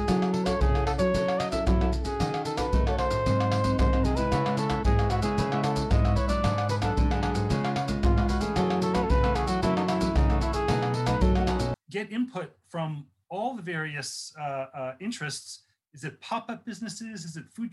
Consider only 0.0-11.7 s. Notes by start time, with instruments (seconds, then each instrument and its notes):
Already playing: flugelhorn G#4
0.08 nylon-string guitar F#3 C#4 E4 A4, pandeiro, tamborim, maracas, surdo
0.22 pandeiro, tamborim, maracas
0.33 flugelhorn A4, pandeiro
0.45 nylon-string guitar C#4 E4 A4, flugelhorn C#5, pandeiro, tamborim, maracas, surdo
0.61 nylon-string guitar C#3, flugelhorn G#4, pandeiro, maracas, surdo
0.75 nylon-string guitar C#4 E4 A4, pandeiro, tamborim, maracas
0.86 flugelhorn A4, pandeiro, tamborim
0.98 nylon-string guitar F#3, flugelhorn C#5, pandeiro, maracas
1.14 nylon-string guitar F#3 C#4 E4 A4, pandeiro, maracas, surdo
1.28 pandeiro, tamborim, maracas
1.39 flugelhorn D#5, pandeiro, tamborim, maracas
1.51 nylon-string guitar C#4 E4 A4, flugelhorn E5, pandeiro, maracas, surdo
1.66 nylon-string guitar C#3 F#3, flugelhorn E4, pandeiro, tamborim, maracas, surdo
1.81 nylon-string guitar C#4 E4 A4, pandeiro, tamborim, maracas, surdo
1.93 pandeiro, maracas
2.04 nylon-string guitar C#4 F#4, flugelhorn G#4, pandeiro, maracas, surdo
2.20 nylon-string guitar D#3, pandeiro, tamborim, maracas, surdo
2.34 pandeiro, tamborim, maracas
2.45 flugelhorn A4, pandeiro, maracas
2.57 nylon-string guitar C#4 F#4 A4, flugelhorn B4, pandeiro, tamborim, maracas, surdo
2.73 nylon-string guitar D#3 A3, pandeiro, maracas, surdo
2.87 nylon-string guitar C#4 F#4 A4, flugelhorn C#5, pandeiro, tamborim, maracas
2.98 flugelhorn C5, pandeiro, tamborim
3.11 nylon-string guitar A2, pandeiro, maracas
3.26 nylon-string guitar G#2 F#3 C4 D#4, pandeiro, maracas, surdo
3.40 pandeiro, tamborim, maracas
3.52 pandeiro, tamborim
3.64 nylon-string guitar F#3 C4 D#4, pandeiro, maracas, surdo
3.79 nylon-string guitar G#2 D#3, flugelhorn C5, pandeiro, tamborim, maracas, surdo
3.93 nylon-string guitar F#3 C4 D#4, pandeiro, tamborim, maracas, surdo
4.04 nylon-string guitar C3, flugelhorn G#4, pandeiro, maracas, surdo
4.16 nylon-string guitar G#3 B3 E4, flugelhorn B4, pandeiro, maracas, surdo
4.31 nylon-string guitar C#3, cavaquinho E4 B4 C#5 E5, pandeiro, tamborim, maracas, surdo
4.46 nylon-string guitar G#3 B3 E4, pandeiro, tamborim, maracas
4.57 cavaquinho E4 B4 C#5 E5, flugelhorn A4, pandeiro, maracas
4.69 cavaquinho E4 B4 C#5 E5, pandeiro, tamborim, maracas, surdo
4.85 nylon-string guitar G#2 G#3 B3 E4, flugelhorn G#4, pandeiro, maracas, surdo
4.99 cavaquinho B4 C#5 E5, pandeiro, tamborim, maracas
5.10 cavaquinho E4 B4 C#5 E5, flugelhorn F#4, pandeiro, tamborim, maracas
5.22 nylon-string guitar C#3 G#3 B3 E4, flugelhorn G#4, cavaquinho B4 C#5 E5, pandeiro, maracas
5.37 nylon-string guitar C#3, cavaquinho E4 B4 C#5 E5, pandeiro, maracas, surdo
5.52 nylon-string guitar G#3 B3 E4, cavaquinho E4 B4 C#5 E5, pandeiro, tamborim, maracas
5.63 cavaquinho E4 B4 C#5 E5, flugelhorn A4, pandeiro, tamborim, maracas
5.76 pandeiro, maracas, surdo
5.91 nylon-string guitar G#2 G#3 B3 E4, flugelhorn D#5, pandeiro, tamborim, maracas, surdo
6.04 cavaquinho B4 C#5 E5, pandeiro, tamborim, maracas, surdo
6.15 cavaquinho E4 B4 C#5 E5, flugelhorn C#5, pandeiro, maracas, surdo
6.28 nylon-string guitar F#3 B3 D4, cavaquinho B4 C#5 E5, flugelhorn D5, pandeiro, maracas, surdo
6.43 nylon-string guitar G#2, cavaquinho D4 G#4 B4 F#5, pandeiro, tamborim, maracas, surdo
6.58 pandeiro, tamborim, maracas
6.69 cavaquinho D4 G#4 B4 F#5, flugelhorn B4, pandeiro, maracas
6.81 nylon-string guitar F#3 B3 D4, cavaquinho D4 G#4 B4 F#5, flugelhorn A4, pandeiro, tamborim, maracas, surdo
6.97 nylon-string guitar G#2 D3, pandeiro, maracas, surdo
7.10 nylon-string guitar F#3 B3 D4, flugelhorn G#4, cavaquinho G#4 B4 F#5, pandeiro, tamborim, maracas
7.22 cavaquinho D4 G#4 B4 F#5, flugelhorn G#4, pandeiro, tamborim
7.34 nylon-string guitar G#2, cavaquinho G#4 B4 F#5, pandeiro, maracas
7.49 nylon-string guitar C#3 G#3 B3 F4, cavaquinho F4 B4 C#5 F5, pandeiro, maracas, surdo
7.64 cavaquinho F4 B4 C#5 F5, pandeiro, tamborim, maracas
7.74 cavaquinho F4 B4 C#5 F5, pandeiro, tamborim
7.88 nylon-string guitar G#3 B3 F4, pandeiro, maracas, surdo
8.03 nylon-string guitar G#2, flugelhorn F4, pandeiro, tamborim, maracas, surdo
8.16 nylon-string guitar G#3 B3 F4, cavaquinho B4 C#5 F5, pandeiro, tamborim, maracas, surdo
8.28 cavaquinho F4 B4 C#5 F5, flugelhorn F#4, pandeiro, maracas, surdo
8.40 nylon-string guitar E3 A3 C#4, flugelhorn G#4, cavaquinho B4 C#5 F5, pandeiro, maracas, surdo
8.56 nylon-string guitar F#2 F#3, cavaquinho F#4 A4 C#5 E5, pandeiro, tamborim, maracas, surdo
8.70 pandeiro, tamborim, maracas
8.81 cavaquinho F#4 A4 C#5 E5, flugelhorn A4, pandeiro, maracas
8.94 nylon-string guitar E3 A3 C#4, cavaquinho F#4 A4 C#5 E5, flugelhorn B4, pandeiro, tamborim, maracas, surdo
9.03 flugelhorn A4
9.10 nylon-string guitar C#3, flugelhorn B4, pandeiro, maracas, surdo
9.23 nylon-string guitar E3 A3 C#4, cavaquinho A4 C#5 E5, pandeiro, tamborim, maracas
9.34 cavaquinho F#4 A4 C#5 E5, flugelhorn G#4, pandeiro, tamborim, maracas
9.46 nylon-string guitar F#3, flugelhorn F#4, cavaquinho A4 C#5 E5, pandeiro, maracas
9.62 nylon-string guitar F#2 E3 F#3 A3 C#4, flugelhorn E4, cavaquinho F#4 A4 C#5 E5, pandeiro, maracas, surdo
9.76 flugelhorn D#4, cavaquinho F#4 A4 C#5 E5, pandeiro, tamborim, maracas
9.87 flugelhorn E4, cavaquinho F#4 A4 C#5 E5, pandeiro, tamborim, maracas
10.00 nylon-string guitar E3 A3 C#4, pandeiro, maracas, surdo
10.16 nylon-string guitar C#3, flugelhorn D#4, pandeiro, tamborim, maracas, surdo
10.29 nylon-string guitar E3 A3 C#4, cavaquinho A4 C#5 E5, pandeiro, tamborim, maracas, surdo
10.40 flugelhorn E4, cavaquinho F#4 A4 C#5 E5, pandeiro, maracas, surdo
10.52 flugelhorn G#4, cavaquinho A4 C#5 E5, pandeiro, maracas, surdo
10.68 nylon-string guitar B2 F#3 A3 D#4, cavaquinho D#4 A4 B4 D#5, pandeiro, tamborim, maracas, surdo
10.82 pandeiro, tamborim, maracas
10.93 cavaquinho D#4 A4 B4 D#5, flugelhorn A4, pandeiro
11.06 nylon-string guitar F#3 A3 D#4, cavaquinho D#4 A4 B4 D#5, flugelhorn B4, pandeiro, tamborim, maracas, surdo
11.21 nylon-string guitar F#2 F#3, flugelhorn A4, pandeiro, maracas, surdo
11.35 nylon-string guitar F#3 A3 D#4, flugelhorn F#4, cavaquinho A4 B4 D#5, pandeiro, tamborim, maracas
11.47 flugelhorn C#4, cavaquinho D#4 A4 B4 D#5, pandeiro, tamborim, maracas
11.59 nylon-string guitar B2, cavaquinho A4 B4 D#5, pandeiro, maracas